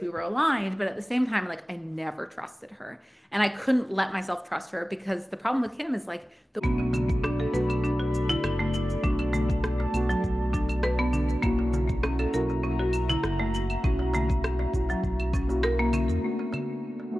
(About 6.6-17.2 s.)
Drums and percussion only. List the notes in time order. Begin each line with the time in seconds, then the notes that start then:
6.64 kick, shaker
6.79 darbuka ka
6.93 darbuka tek, darbuka dum, claves, shaker
7.09 kick, shaker
7.24 cross-stick, shaker
7.39 darbuka ka
7.54 shaker
7.69 darbuka ka, claves, shaker
7.84 shaker
8.14 shaker
8.29 darbuka tek, darbuka dum, shaker
8.44 cross-stick, claves, shaker
8.60 darbuka ka
8.74 shaker
8.90 shaker
9.04 kick, shaker
9.19 darbuka ka, claves
9.33 darbuka tek, darbuka dum, shaker
9.49 kick, darbuka tek, shaker
9.64 cross-stick, shaker
9.80 darbuka ka, darbuka tek
9.94 claves, shaker
10.09 darbuka ka, shaker
10.24 kick, shaker
10.54 kick, shaker
10.69 darbuka tek, claves, shaker
10.83 cross-stick, shaker
11.14 darbuka dum, shaker
11.30 shaker
11.43 kick, claves, shaker
11.59 darbuka ka
11.74 darbuka tek, darbuka dum, shaker
11.90 kick, shaker
12.04 cross-stick, shaker
12.19 darbuka ka, claves
12.34 shaker
12.49 darbuka ka, shaker
12.63 shaker
12.93 claves, shaker
13.09 darbuka tek, darbuka dum, shaker
13.23 cross-stick, shaker
13.39 darbuka ka
13.54 shaker
13.70 claves, shaker
13.84 kick, shaker
13.99 darbuka ka
14.13 darbuka tek, darbuka dum, shaker
14.28 kick, darbuka ka, darbuka tek, shaker
14.44 cross-stick, claves, shaker
14.59 darbuka ka, darbuka tek
14.74 kick, shaker
14.89 darbuka ka, shaker
15.04 kick, shaker
15.20 claves
15.33 kick, shaker
15.49 darbuka tek, shaker
15.64 cross-stick, shaker
15.93 darbuka tek, darbuka dum, claves, shaker
16.10 shaker
16.39 darbuka ka
16.53 darbuka tek, darbuka dum, claves
17.00 darbuka ka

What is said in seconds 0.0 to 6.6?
We were aligned, but at the same time, like I never trusted her, and I couldn't let myself trust her because the problem with Kim is like the